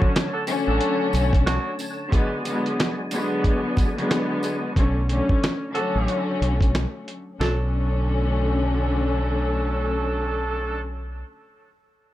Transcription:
Already playing: D3 F#3 A3 C#4 D4 F#4 C#5 A5
0.02 kick
0.16 snare, closed hi-hat
0.33 D4 F#4 A4
0.47 D3 F#3 A3 C#4, closed hi-hat, tambourine
0.68 A1 D4 F#4 A4
0.81 closed hi-hat
1.13 B1, closed hi-hat, tambourine
1.33 kick, closed hi-hat
1.47 F#3 D4 F#4, snare, closed hi-hat
1.79 closed hi-hat, tambourine
2.10 D3 F#3 G#3 B3 F#4 D5 G#5, kick, closed hi-hat
2.45 D3 F#3 G#3 B3, closed hi-hat, tambourine
2.66 closed hi-hat
2.80 snare, closed hi-hat
3.11 D3 F#3 G#3 B3, closed hi-hat, tambourine
3.44 kick, closed hi-hat
3.77 kick, closed hi-hat, tambourine
3.97 D3 F#3 G#3 B3, closed hi-hat
4.11 snare, closed hi-hat
4.43 closed hi-hat, tambourine
4.75 B1 D3 F#3 A3 C#4, kick, closed hi-hat
5.09 D3 F#3 A3 C#4, closed hi-hat
5.29 kick
5.44 snare, closed hi-hat
5.73 D3 F#3 A3 C#4 D4 F#4 A4, closed hi-hat
5.95 A1
6.08 closed hi-hat
6.41 B1, closed hi-hat
6.61 kick, closed hi-hat
6.75 snare, closed hi-hat
7.08 closed hi-hat
7.39 B1 D3 F#3 A3 C#4 D4 A4, snare

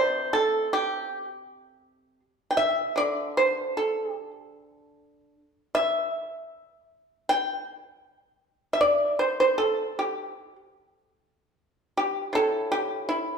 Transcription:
Already playing: C3 C5
0.33 A4
0.73 G4
2.51 G5
2.57 E5
2.96 D3 D5
3.37 C5
3.77 A4
4.11 G4
5.75 E5
7.29 G5
8.73 E5
8.81 D5
9.19 C5
9.40 C5
9.58 A4
9.99 G4
11.97 G4
12.33 A2 A4
12.72 G4
13.09 E4

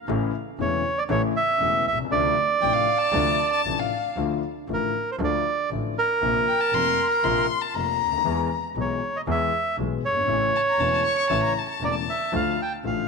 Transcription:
0.08 A1 A2 C#3 E3 A3 E4
0.59 E1 E2 C#3 E3 A3 E4 C#5
0.98 D5
1.09 A1 A2 C#3 E3 A3 E4 C#5
1.37 E5
1.60 E1 E2 C#3 E3 A3 E4
1.85 C2 E5
1.93 B1
1.99 C2
2.05 C#2
2.11 D2 C3 D3 F3 A3 D4 D5
2.62 A1 A2 C3 F3 A3 D4 G5
2.73 F5
2.98 A5
3.12 D2 C3 D3 F3 A3 D4
3.53 A5
3.65 A1 A2 C3 F3 A3 D4
3.79 F5
4.16 D2 D3 F3 A3 F4
4.68 A1 A2 D3 F3 A3 F4
4.73 A#4
5.11 C5
5.19 D2 D3 F3 A3 F4
5.24 D5
5.71 A1 A2 D3 F3 A3 F4
5.98 A#4
6.22 A#1 A#2 C3 F3 A#3 F4
6.48 G5
6.61 A5
6.72 F1 F2 C3 F3 A#3 F4 C6
7.10 A#5
7.24 A#1 A#2 C3 F3 A#3 F4 C6
7.61 A5
7.74 F1 F2 C3 F3 A#3 F4 A#5
8.01 D2
8.06 C#2
8.12 D2
8.18 D#2
8.25 E2 E3 G#3 B3 G#4
8.75 B1 B2 E3 G#3 B3 G#4
8.81 C#5
9.16 D#5
9.27 E2 E3 G#3 B3 G#4
9.31 E5
9.77 B1 B2 E3 G#3 B3 G#4
10.03 G1 C#5
10.11 F#1
10.16 G1
10.23 G#1
10.27 A1 A2 C#3 E3 A3 E4
10.56 A5
10.69 A#5
10.78 E1 E2 C#3 E3 A3 E4 A5
10.93 A5
11.05 C#6
11.18 C#6
11.30 A1 A2 C#3 E3 A3 E4 A5
11.43 A#5
11.59 A5
11.69 A5
11.81 E1 E2 C#3 E3 A3 E4 D5 A#5
11.95 A5
12.10 E5
12.33 D2 D3 F3 A3 F4 F5
12.62 G5
12.84 A1 A2 D3 F3 A3 F4 F5

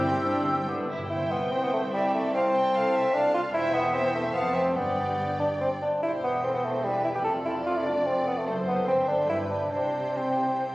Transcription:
Already playing: G1 G2 C3 G3 C4 E4 G4 E5 G5 E6
0.24 D4
0.45 C4
0.67 G2 D3 G3 B3 D4 D6
0.75 G2
0.83 G2
0.90 G2 E4
0.99 G2
1.10 C2 E4 C5 E5 G5
1.31 B3
1.51 C4 C5 E5
1.63 B3
1.73 A3
1.92 G3 D5 E5 G5
2.14 A3
2.33 C4 C5 F5 A5
2.55 G5
2.73 A4 F5
2.94 E5
3.13 D4 A4 F5 A5
3.34 F4
3.53 E1 E2 E4 C5 E5 G5
3.74 B3
3.93 C4 C5 E5 G5
4.05 B3
4.15 A3
4.33 F1 F2 B3 C5 F5 A5
4.54 C4 E5
4.74 G1 G2 B3 G4 D5 G5
5.39 D4
5.61 C4
5.82 D4
6.02 E1 E2 E4 G4 C5 G5
6.24 B3
6.44 C4 A4 C5
6.54 B3
6.64 A3
6.84 G3 G4 B4 E5
7.04 E4
7.15 G4
7.24 F1 F2 F4 A4 D5
7.45 E4
7.65 F4 A4 D5
7.76 E4
7.86 D4
8.06 C4 A4
8.27 B3
8.37 A3
8.46 F#1 F#2 A3 A4 C5
8.67 B3
8.87 G1 G2 C4 E5
9.08 D4
9.28 G1 G2 E4 G4 B4 G5
9.50 D4
9.71 C2 C3 D4 G4 C5 G5
10.16 C4

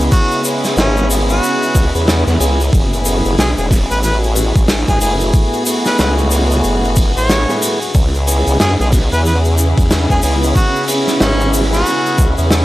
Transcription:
Already playing: C#2 C#3 G#3 B3 C#4 E4 G#4 E5
0.00 open hi-hat, shaker
0.12 F#4, kick, open hi-hat, shaker
0.31 open hi-hat, shaker
0.44 B3 C#4 E4 G#4, open hi-hat, shaker
0.64 snare, open hi-hat, shaker
0.77 G#1 C#4, snare, shaker
0.97 shaker
1.10 open hi-hat, shaker
1.30 F#4, open hi-hat, shaker
1.43 open hi-hat, shaker
1.62 open hi-hat, shaker
1.75 C#2, kick, open hi-hat, shaker
1.95 E2 B3 C#4 E4 G#4, open hi-hat, shaker
2.07 snare, open hi-hat, shaker
2.27 E2, snare, open hi-hat, shaker
2.40 C#2 B3 C#4 E4 G#4, open hi-hat, shaker
2.60 open hi-hat, shaker
2.73 F#1 A2 B3 F#4 G#4, kick, open hi-hat, shaker
2.93 open hi-hat, shaker
3.05 A3 B3 E4 G#4, open hi-hat, shaker
3.25 F#1, open hi-hat, shaker
3.38 B1 G#4, snare, open hi-hat, shaker
3.58 E1 G#4, open hi-hat, shaker
3.60 open hi-hat
3.64 open hi-hat
3.67 open hi-hat
3.69 kick, snare, open hi-hat
3.71 open hi-hat, shaker
3.91 A1 B4, open hi-hat, shaker
4.03 B4, open hi-hat, shaker
4.23 open hi-hat, shaker
4.35 open hi-hat, shaker
4.55 A1, kick, open hi-hat, shaker
4.68 snare, open hi-hat, shaker
4.88 A1 G#4, kick, open hi-hat, shaker
5.01 F#1 A3 B3 E4 G#4, open hi-hat, shaker
5.20 open hi-hat, shaker
5.33 F#4, kick, open hi-hat, shaker
5.53 open hi-hat, shaker
5.66 A3 B3 E4 G#4, open hi-hat, shaker
5.85 B4, snare, open hi-hat, shaker
5.99 C#2 B4, snare, open hi-hat, shaker
6.18 open hi-hat, shaker
6.31 open hi-hat, shaker
6.51 open hi-hat, shaker
6.64 F#1, open hi-hat, shaker
6.84 open hi-hat, shaker
6.96 kick, open hi-hat, shaker
7.17 A1 A3 B3 E4 G#4 C#5, open hi-hat, shaker
7.29 snare, open hi-hat, shaker
7.49 A3 B3 E4 G#4, snare, open hi-hat, shaker
7.56 open hi-hat
7.62 open hi-hat, shaker
7.72 open hi-hat
7.82 open hi-hat, shaker
7.95 C#2 C#3 C#4 E4 G#4, kick, open hi-hat, shaker
8.14 open hi-hat, shaker
8.27 B3 C#4 E4 G#4, open hi-hat, shaker
8.34 E5
8.46 C#2 G#4, open hi-hat, shaker
8.60 F#2 G#4, snare, open hi-hat, shaker
8.80 B1 G#4, open hi-hat, shaker
8.93 kick, snare, open hi-hat, shaker
9.12 E2 B4, open hi-hat, shaker
9.25 B4, open hi-hat, shaker
9.45 open hi-hat, shaker
9.58 shaker
9.78 E2, kick, open hi-hat, shaker
9.91 snare, open hi-hat, shaker
10.10 E2 G#4, kick, open hi-hat, shaker
10.22 C#2 B3 C#4 E4 G#4, open hi-hat, shaker
10.43 open hi-hat, shaker
10.56 C#4 F#4, kick, open hi-hat, shaker
10.75 open hi-hat, shaker
10.77 open hi-hat
10.79 open hi-hat
10.81 open hi-hat
10.83 open hi-hat
10.85 open hi-hat
10.86 open hi-hat
10.88 B3 C#4 E4 G#4, open hi-hat, shaker
11.07 snare, open hi-hat, shaker
11.20 G#1 C#4, snare, open hi-hat, shaker
11.40 open hi-hat, shaker
11.53 open hi-hat, shaker
11.59 snare
11.64 snare
11.72 F#4, snare, open hi-hat, shaker
11.75 snare
11.81 snare
11.86 open hi-hat, shaker
12.06 open hi-hat, shaker
12.18 C#2, kick, shaker
12.38 E2 B3 C#4 E4 G#4, open hi-hat, shaker
12.51 snare, open hi-hat, shaker

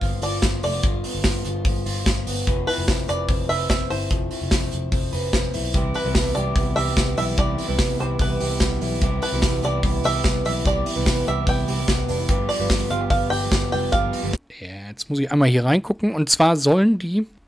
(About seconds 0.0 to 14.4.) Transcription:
Already playing: G2 B3 F4 F5
0.01 G1 F3, kick, hi-hat pedal, open hi-hat
0.22 G1 F4 D5, hi-hat pedal, open hi-hat
0.42 G1 F3, kick, snare, open hi-hat
0.63 F1 A3 D5, hi-hat pedal, open hi-hat
0.73 B3
0.83 G1 G2 F4, kick, hi-hat pedal, open hi-hat
1.04 B3, hi-hat pedal, open hi-hat
1.15 G1
1.24 G1 F3, kick, snare, hi-hat pedal, open hi-hat
1.44 G1 F4, hi-hat pedal, open hi-hat
1.65 G1 F3, kick, hi-hat pedal, open hi-hat
1.86 G1 F4, hi-hat pedal, open hi-hat
2.06 G1 F3, kick, snare, hi-hat pedal, open hi-hat
2.27 G1 B3, hi-hat pedal, open hi-hat
2.47 F1 F3 B4, kick, hi-hat pedal, open hi-hat
2.67 E4 B4, hi-hat pedal, open hi-hat
2.78 F1
2.88 F1 C4, kick, snare, hi-hat pedal, open hi-hat
3.08 F1 B4 D5, hi-hat pedal, open hi-hat
3.28 F1 C4, kick, hi-hat pedal, open hi-hat
3.49 F1 B4 E5, hi-hat pedal, open hi-hat
3.69 F1 C4 E5, kick, snare, hi-hat pedal, open hi-hat
3.90 G1 E4 C5, hi-hat pedal, open hi-hat
4.11 F1 F3, kick, hi-hat pedal, open hi-hat
4.31 E4, hi-hat pedal, open hi-hat
4.42 F1
4.51 F1 C4, kick, snare, hi-hat pedal, open hi-hat
4.71 F1, hi-hat pedal, open hi-hat
4.92 F1 C4, kick, hi-hat pedal, open hi-hat
5.12 F1 B4, hi-hat pedal, open hi-hat
5.33 F1 C4, kick, snare, hi-hat pedal, open hi-hat
5.53 B1 E4, hi-hat pedal, open hi-hat
5.74 C2 C3 E3 G3 B3 E4 G4, kick, hi-hat pedal, open hi-hat
5.94 E4 B4, hi-hat pedal, open hi-hat
6.05 C2 C3 E3 G3 B3 E4
6.15 C2 B3, kick, snare, hi-hat pedal, open hi-hat
6.35 C2 E3 G3 B3 E4 G4 D5, hi-hat pedal, open hi-hat
6.55 C2 E3 G3 B3 E4, kick, hi-hat pedal, open hi-hat
6.76 C2 G4 E5, hi-hat pedal, open hi-hat
6.86 G3 B3 E4
6.97 C2 B3, kick, snare, hi-hat pedal, open hi-hat
7.17 B1 E3 G3 B3 E4 E5, hi-hat pedal, open hi-hat
7.37 C2 C3 E3 G3 B3 E4 G4 D5, kick, hi-hat pedal, open hi-hat
7.58 E4, hi-hat pedal, open hi-hat
7.67 C2 C3 E3 G3 B3 E4
7.79 C2 B3, kick, snare, hi-hat pedal, open hi-hat
7.98 C2 E3 G3 B3 E4 G4 C5, hi-hat pedal, open hi-hat
8.18 C2 E3 G3 B3 E4 B4, kick, hi-hat pedal, open hi-hat
8.40 C2 G4, hi-hat pedal, open hi-hat
8.49 G3 B3 E4
8.60 C2 B3, kick, snare, hi-hat pedal, open hi-hat
8.80 B1 E3 G3 B3 E4, hi-hat pedal, open hi-hat
9.01 C2 C3 E3 G3 B3 E4 G4, kick, hi-hat pedal, open hi-hat
9.22 E4 B4, hi-hat pedal, open hi-hat
9.33 C2 C3 E3 G3 B3 E4
9.42 C2 B3, kick, snare, hi-hat pedal, open hi-hat
9.62 C2 E3 G3 B3 E4 G4 D5, hi-hat pedal, open hi-hat
9.83 C2 E3 G3 B3 E4, kick, hi-hat pedal, open hi-hat
10.04 C2 G4 E5, hi-hat pedal, open hi-hat
10.14 G3 B3 E4
10.24 C2 B3, kick, snare, hi-hat pedal, open hi-hat
10.45 B1 E3 G3 B3 E4 E5, hi-hat pedal, open hi-hat
10.65 C2 C3 E3 G3 B3 E4 G4 D5, kick, hi-hat pedal, open hi-hat
10.86 E4, hi-hat pedal, open hi-hat
10.96 C2 C3 E3 G3 B3 E4
11.06 C2 B3, kick, snare, hi-hat pedal, open hi-hat
11.26 C2 E3 G3 B3 E4 G4 E5, hi-hat pedal, open hi-hat
11.46 C2 E3 G3 B3 E4 G5, kick, hi-hat pedal, open hi-hat
11.67 C2 G4, hi-hat pedal, open hi-hat
11.77 G3 B3 E4
11.88 C2 B3, kick, snare, hi-hat pedal, open hi-hat
12.08 F1 E3 G3 B3 D4 E4, hi-hat pedal, open hi-hat
12.19 E4
12.28 G1 G2 F3 G3 B3 G4, kick, hi-hat pedal, open hi-hat
12.49 F4 D5, hi-hat pedal, open hi-hat
12.59 G1 G2 D3 F3 G3 B3 G4
12.70 G1 B3, kick, snare, hi-hat pedal, open hi-hat
12.90 G1 F3 G3 B3 F4 G4 F5, hi-hat pedal, open hi-hat
13.01 G4
13.10 G1 F3 G3 B3 G4 F5, kick, hi-hat pedal, open hi-hat
13.30 G1 G4 G5, hi-hat pedal, open hi-hat
13.41 F3 G3 B3 G4
13.51 G1 B3, kick, snare, hi-hat pedal, open hi-hat
13.71 F1 F3 G3 B3 F4 G4 G5, hi-hat pedal, open hi-hat
13.92 G1 G2 F3 G3 B3 G4 F5, kick, hi-hat pedal, open hi-hat
14.13 F4, hi-hat pedal, open hi-hat
14.22 G1 G2 D3 F3 G3 B3 G4
14.33 kick, snare

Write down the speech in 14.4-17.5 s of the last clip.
Ja, jetzt muss ich einmal hier reingucken. Und zwar sollen die